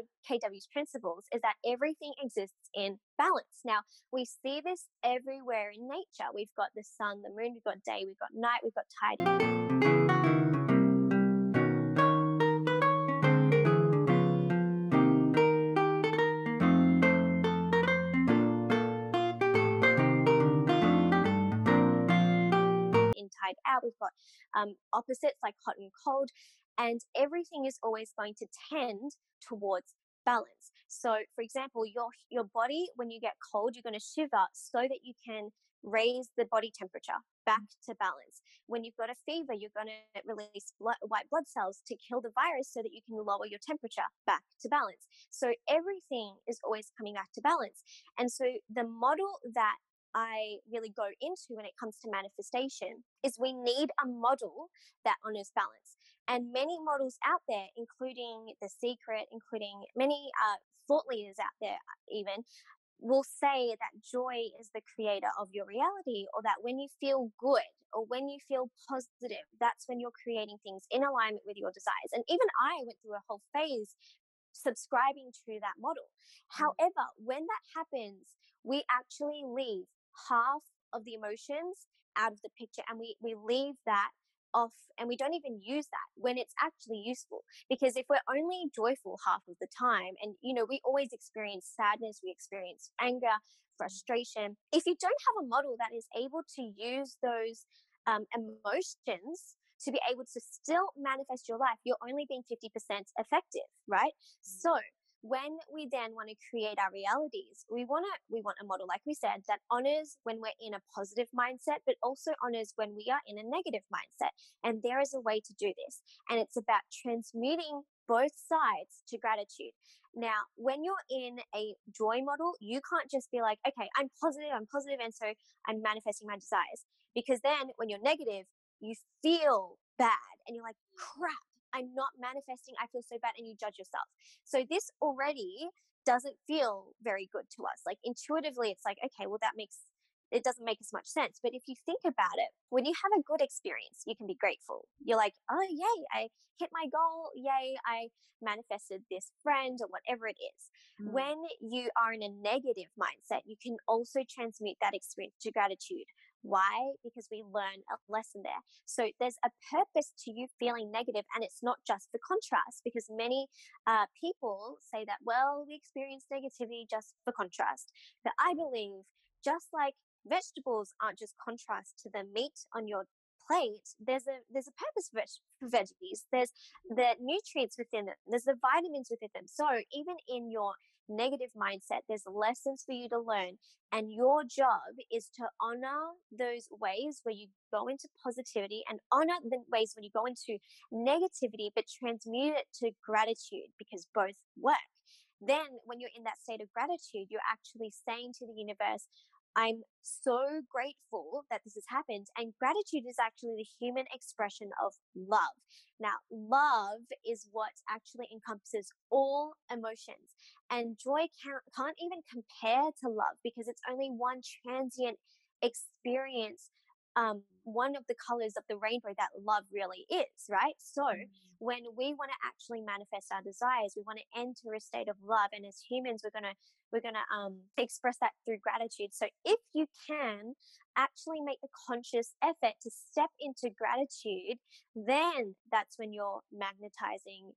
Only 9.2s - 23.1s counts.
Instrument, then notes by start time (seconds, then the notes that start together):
hollow-body jazz guitar
Already playing: A#2 F3 A3 C4
9.26 G4
9.40 A#2 A4
9.70 C3
9.82 C#3 E3 B3 G#4
9.86 E4
10.09 F#4
10.24 D#3 E4
10.53 C#3
10.68 C3 G3 A#3
11.11 G3
11.54 B2 D#3 C#4 F#4
11.96 D#3 C#5
12.40 A#4
12.67 B4
12.82 C#5
13.08 C#4
13.22 D3 G#3 C4 C5
13.52 A#4
13.65 E3 G#4
13.93 D3
14.07 C#3 F3 B3 F4
14.50 F3
14.92 C3 D#3 A#3 D#4 G4
15.34 D#3 A#4
15.76 G4
16.04 A4
16.13 A4
16.18 A#4
16.46 A#3
16.60 F2 A3 C4 D#4 F4
17.02 A3 C5
17.44 A4
17.73 A#4
17.83 B4
17.88 C5
18.14 C4
18.28 A#2 A#3 D4 F4 A4
18.70 A#3 A4
19.14 F4
19.41 G4
19.54 A2 A4
19.82 A#2 C5
19.97 C3 D#3 D#4 G4
20.27 A#4
20.40 D3
20.67 D#3 F4
20.82 F2 A3 D4 D#4
21.12 G4
21.24 G2 A4
21.52 A2
21.66 A#2 F3 C4 D4 A#4
22.08 F3 F4
22.52 G4
22.93 A2 A#4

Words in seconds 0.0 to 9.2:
of KW's principles is that everything exists in balance. Now, we see this everywhere in nature. We've got the sun, the moon, we've got day, we've got night, we've got tide